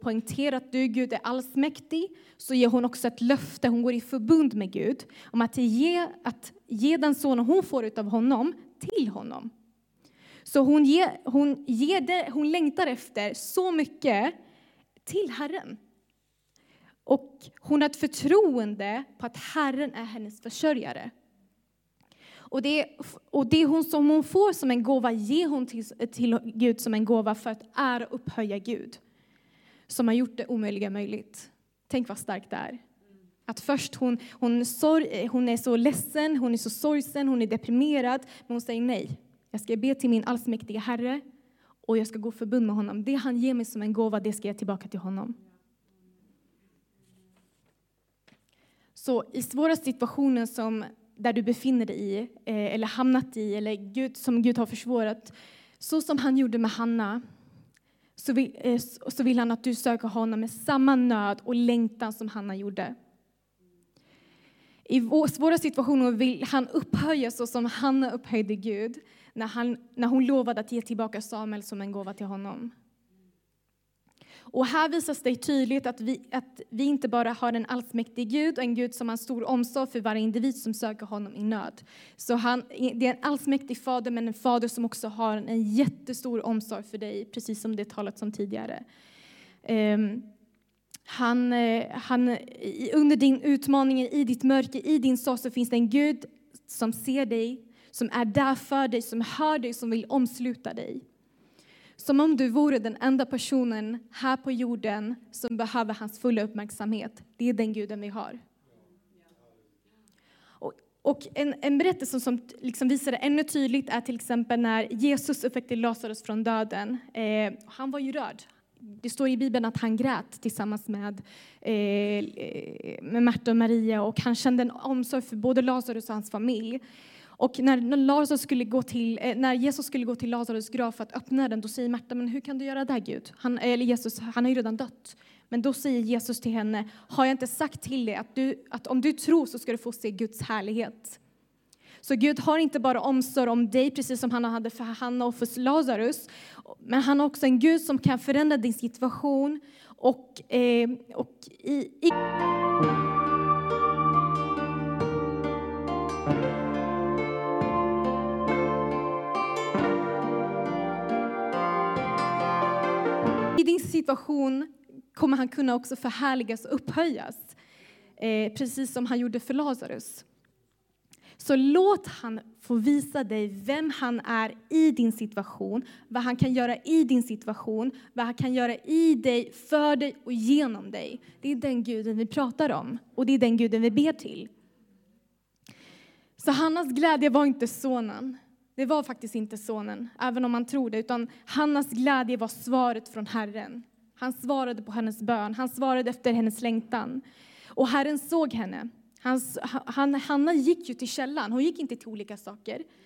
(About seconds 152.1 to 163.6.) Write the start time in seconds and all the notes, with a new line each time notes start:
Already playing: A#1 A#2 A3 A#3 D4 F4 D5 A#5
152.39 F4 C6
152.63 D6
152.79 D#3 A#3
152.83 D#2 D4 G4 A#4
152.88 G4
153.26 D4
153.70 A#4
154.13 F4
154.35 G4
154.57 D4
155.00 D#2 A#4
155.44 D4
155.87 F4
156.09 G4
156.26 D3 D4
156.30 D2 D3 F4 D5 C6
156.36 A#4
156.42 C5
156.74 F4
157.18 A4
157.61 D2 F4
158.04 C4
158.46 D3 D4 F4 A4
158.51 C5
158.91 C4
159.35 G4
159.56 A4
159.74 G2 G3 D4
159.78 G1 F4 G4 F5 G5
159.84 A#4
160.22 A#3
160.65 A#1 D4
161.09 A#3
161.53 F3
161.96 F1 C4
162.18 D4
162.40 F3
162.62 F4 D5
162.83 D4 C5
163.05 D4 A#4
163.22 A#2 A#3
163.26 A#1 A#2 D4 A4 D5
163.31 G4
163.38 A4